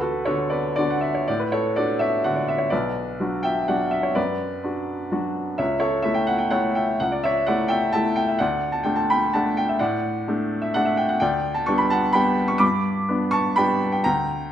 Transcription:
upright piano
Already playing: D2 F#4 B4
0.01 F#4 A4
0.25 D3 D4 F#4 A4 C#5
0.50 B4 D5
0.76 D3 D4 F#4 D5
0.90 F#5
1.01 E5
1.15 C#5
1.28 A2 D5
1.39 B4
1.52 A4 C#5
1.76 D4 F#4 A4 D5
1.99 C#5 E5
2.24 D3 D4 F#4 F#5
2.36 D5
2.48 E5
2.58 C#5
2.70 B1 B4 D5
3.20 F#3 D4 F#4
3.43 E5 G5
3.68 F#3 D4 F#4 D5 F#5
3.91 E5
4.03 C#5
4.15 F#2 B4 D5
4.64 D4 F#4
5.12 F#3 D4 F#4
5.58 C#2 C#5 E5
5.80 A4 C#5
6.02 A3 E4 E5
6.14 G5
6.27 F#5
6.38 G5
6.50 A3 E4 C#5 F#5
6.75 E5 G5
7.00 C#2 F#5
7.12 D5
7.24 C#5 E5
7.47 A3 E4 D5 F#5
7.68 E5 G5
7.93 A3 E4 E5 A5
8.16 G5
8.28 E5
8.39 D2 D5 F#5
8.72 A5
8.83 A3 D4 G5
8.96 A5
9.10 G5 B5
9.33 A3 D4 F#5 A5
9.57 G5
9.69 E5
9.79 A2 D5 F#5
10.28 A3 D4
10.62 E5
10.74 A3 D4 F#5
10.85 E5
10.97 G5
11.09 F#5
11.20 D2 D5 G5
11.54 A5
11.66 G3 B3 D4 C#6
11.78 B5
11.90 F#5 A5
12.13 G3 B3 D4 G5 B5
12.48 C#6
12.58 G2 B5 D6
13.09 B3 D4
13.31 A5 C#6
13.56 G3 B3 D4 G5 B5
13.92 G5
14.04 D2 G5 A#5

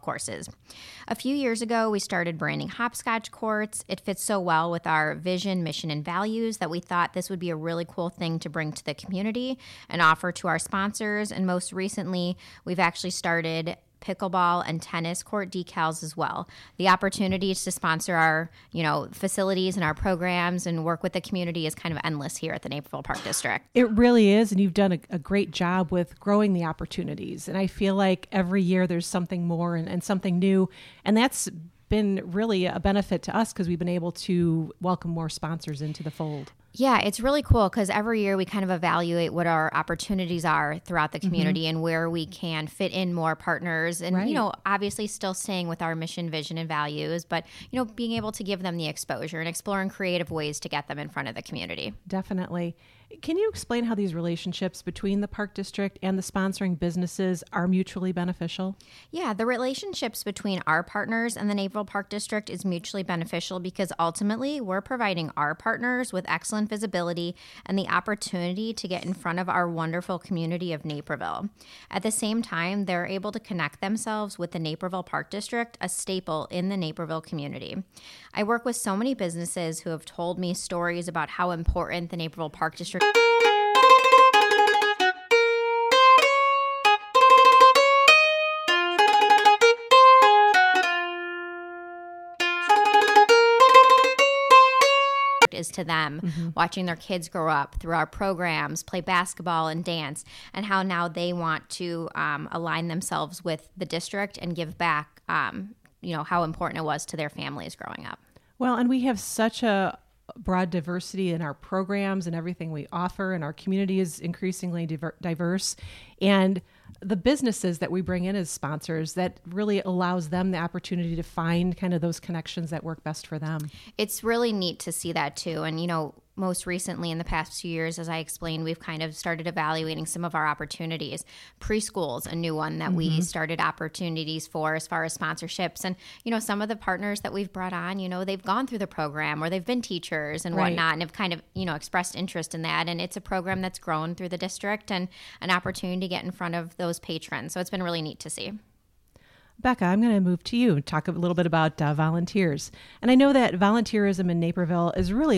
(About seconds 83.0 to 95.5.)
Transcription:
mandolin
83.01 G#4
83.15 A#4
83.40 A#4
83.44 G#4
83.75 C5
83.83 C5
83.89 C5
83.98 C5
84.04 C5
84.12 C5
84.18 C5
84.34 G#4
84.41 G#4
84.51 G#4
84.58 G#4
84.67 G#4
84.74 G#4
84.82 G#4
85.00 F#4
85.31 A#4
85.92 C5
86.18 C#5 D#5
86.85 G#4
87.15 C5
87.21 C5
87.30 C5
87.37 C5
87.45 C5
87.52 C5
87.60 C5
87.75 C#5
88.08 D#5
88.68 F4
88.99 G#4
89.08 G#4
89.13 G#4
89.21 G#4
89.30 G#4
89.38 G#4
89.45 G#4
89.61 A#4
89.91 C5
90.22 G#4
90.54 F#4
90.75 F#4
90.83 F4
92.40 F4
92.69 G#4
92.76 G#4
92.85 G#4
92.94 G#4
93.01 G#4
93.08 G#4
93.16 G#4
93.29 A#4
93.60 C5
93.69 C5
93.74 C5
93.83 C5
93.90 C5
93.98 C5
94.04 C5
94.19 C#5
94.51 C5
94.81 C#5
95.42 A#4

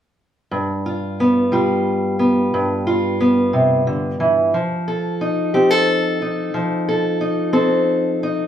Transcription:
steel-string acoustic guitar
0.51 G2
0.86 F4
1.20 B3
1.52 G3 F4
2.19 B3
2.54 G2
2.87 F4
3.20 B3
3.53 C3
3.87 D3
4.20 E3
4.54 F3
4.88 A4
5.21 D#4
5.54 C4 G4
5.71 A4
6.22 D#4
6.54 F3
6.88 A4
7.21 D#4
7.53 C4 A4
8.23 D#4

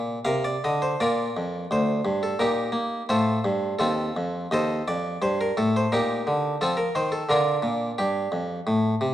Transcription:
harpsichord
Already playing: A#2 A#3 G4
0.25 C3 A#4 F5
0.44 D5
0.64 D3 D#5
0.82 C5
1.00 A#2 F4 A#4 D5
1.37 F2
1.71 D2 C5
2.05 G2
2.23 A4
2.39 A#2 D#4 G4 A#4
2.72 A#3
3.09 A2 F4 A4 C5
3.44 G2
3.79 D#2 C4 F4 A4
4.17 F2
4.51 D#2 A4 C5 D#5
4.88 F2 D5
5.22 G2 C5
5.41 A#4
5.57 A2 A4
5.76 C5
5.92 A#2 D#4 G4 A#4
6.27 D3
6.61 F3 C4 F4 A4
6.77 A#4
6.95 D#3 C5
7.12 A4
7.29 D3 D4 F4 A#4
7.62 A#2
7.98 G2 G4
8.32 F2
8.67 A2
9.01 C3

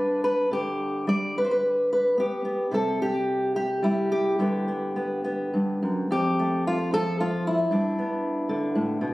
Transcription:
steel-string acoustic guitar
Already playing: G2 D4 B4
0.24 B4
0.51 D3 G4
1.07 G3 D5
1.38 B4
1.45 C5
1.51 B4
1.93 B4
2.18 B3 G4
2.45 B3
2.71 C3 G3 A4
3.02 G4
3.56 G4
3.83 G3 E4
4.12 G4
4.39 G2 D3 B3
4.68 B3
4.96 B3
5.24 B3
5.54 G2
5.83 F#2
6.11 F2 G4
6.39 A3
6.67 F4
6.93 F3 A4
7.20 F4
7.47 E4
7.71 G2 D4
7.99 B3
8.49 D3
8.75 A2
9.01 B2

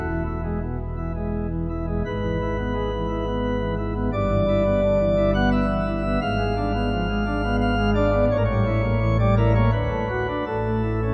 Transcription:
pipe organ
Already playing: E1 E2 E4
0.08 E3
0.25 E4
0.44 G#3
0.62 B2
0.80 E3
0.97 E4
1.15 G#3
1.51 E3
1.69 E4
1.87 G#3
2.05 G#1 G#2 B4
2.23 E3
2.41 E4
2.58 B3
2.75 G#3
2.92 E3
3.09 E4
3.27 B3
3.61 E3
3.78 E4
3.95 B3
4.12 G1 G2 D5
4.30 E3
4.48 E4
4.65 B3
4.82 D3
5.00 E3
5.17 E4
5.34 B3 F#5
5.52 E5
5.69 E3
5.86 E4
6.04 B3
6.21 G#1 G#2 F5
6.38 G#3
6.57 D4
6.74 B3
6.91 F3
7.09 G#3
7.26 D4
7.44 B3
7.61 F5
7.78 G#3
7.95 D4 D5
8.13 B3
8.31 A1 A2 C#5
8.37 A#4
8.45 G3 C#5
8.66 E4
8.83 A#3
9.01 E3
9.19 G3 D5
9.37 E4 A#4
9.55 A#3 C#5
9.72 D2 D3 B4
9.91 A3
10.09 F#4
10.28 D4
10.46 A1 A2 A4
10.65 A3
10.83 E4
11.03 C#4

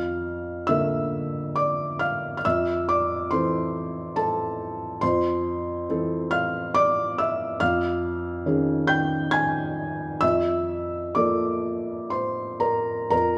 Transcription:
felt piano
Already playing: F2 F5 F6
0.67 D3 A#3 A4 E5 E6
1.56 D5 D6
1.99 F5 F6
2.37 F6
2.45 F2 E5 E6
2.89 D5 D6
3.31 E3 C4 A4 C5 C6
4.16 A4 A5
5.01 F2 C5 C6
5.90 E3 C4 A4
6.31 F5 F6
6.75 D5 D6
7.18 E5 E6
7.60 F2 F5 F6
8.46 D#3 C#4 G#4
8.87 G5 G6
9.31 G#5 G#6
10.21 F2 E5 E6
11.15 F3 A#3 A4 D5 D6
12.10 C5 C6
12.60 A#4 A#5
13.10 F2 A#4 A#5

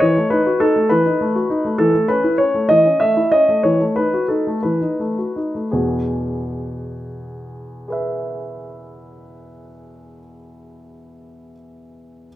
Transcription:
grand piano
0.00 E3 C#5
0.17 A3
0.30 D#4 B4
0.46 F#4
0.60 D#4 A4
0.76 A3
0.89 E3 B4
1.06 D#4
1.21 A3
1.35 F#4
1.50 D#4
1.65 A3
1.78 E3 A4
1.94 A3
2.08 C#4 B4
2.24 E4
2.38 C#4 C#5
2.54 A3
2.69 E3 D#5
2.86 C#4
3.00 A3 E5
3.17 E4
3.32 C#4 D#5
3.49 A3
3.63 E3 C#5
3.80 A3
3.96 D#4 B4
4.14 F#4
4.28 D#4 A4
4.47 A3
4.63 E3 B4
4.82 D#4
5.00 A3
5.18 F#4
5.36 D#4
5.55 A3
5.71 E2 B2 G#4
7.88 G#4 B4
7.92 E5

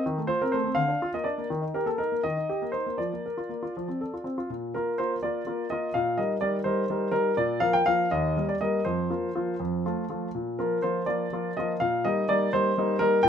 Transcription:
grand piano
0.06 D#3
0.18 A3
0.27 F4 C5
0.42 C4 A#4
0.52 A3 C5
0.64 C4
0.75 D3 F5
0.88 D4
1.02 F4
1.14 A#3 D#5
1.24 D4 D5
1.38 A#3
1.50 D#3
1.62 D#4
1.74 G4 A#4
1.86 A#3 A4
1.98 D#4 A#4
2.12 A#3
2.23 D#3 D#5
2.37 D#4
2.49 G4
2.62 A#3
2.72 D#4 C5
2.86 A#3
2.98 F3 D5
3.13 A#3
3.26 A#4
3.38 F4
3.49 A#3
3.63 F4
3.77 F3
3.88 C4
4.01 A4
4.14 F4
4.24 C4
4.38 F4
4.50 A#2
4.74 A#3 F4 A#4
4.98 A#3 F4 A#4 C5
5.23 A#3 F4 A#4 D5
5.47 A#3 F4 A#4
5.70 A#3 F4 A#4 D#5
5.94 A#2 F5
6.18 G3 D#4 A#4 D#5
6.41 G3 D#4 A#4 D5
6.64 G3 D#4 A#4 C5
6.90 G3 D#4 A#4
7.12 G3 D#4 A#4
7.37 A#2 D5
7.60 F3 A#3 A#4 F5
7.73 G5
7.86 F3 A#3 A#4 F5
8.11 D#2 D#5
8.37 G3 A#3 A#4
8.49 D5
8.61 G3 A#3 A#4 D#5
8.85 F2 C5
9.09 F3 A#3 F4
9.35 F3 A#3 F4
9.60 F2
9.86 F3 A3 F4
10.09 F3 A3 F4
10.35 A#2
10.59 F3 A#3 F4 A#4
10.82 F3 A#3 F4 C5
11.06 F3 A#3 F4 D5
11.32 F3 A#3 F4
11.57 F3 A#3 F4 D#5
11.80 A#2 F5
12.05 G3 A#3 D#4 D#5
12.29 G3 A#3 D#4 D5
12.53 G3 A#3 D#4 C5
12.78 G3 A#3 D#4
12.99 G3 A#3 D#4 A#4
13.23 A#2 G5

